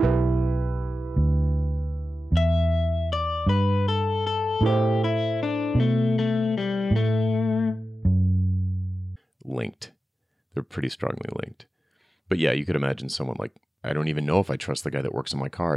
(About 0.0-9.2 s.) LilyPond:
<<
  \new Staff \with { instrumentName = "Grand piano" } { \time 12/8 \key e \minor \tempo 4. = 52 <e' g' b'>1. | <e' a' c''>1. | }
  \new Staff \with { instrumentName = "Clean electric guitar" } { \time 12/8 \key e \minor r2. e''4 d''8 b'8 a'8 a'8 | g'8 e'8 d'8 a8 a8 g8 a4 r2 | }
  \new Staff \with { instrumentName = "Fingered electric bass" } { \clef bass \time 12/8 \key e \minor b,,4. d,4. e,4. g,4. | a,4. b,4. a,4. fis,4. | }
>>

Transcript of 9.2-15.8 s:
linked. They're pretty strongly linked. But yeah, you could imagine someone like I don't even know if I trust the guy that works on my car.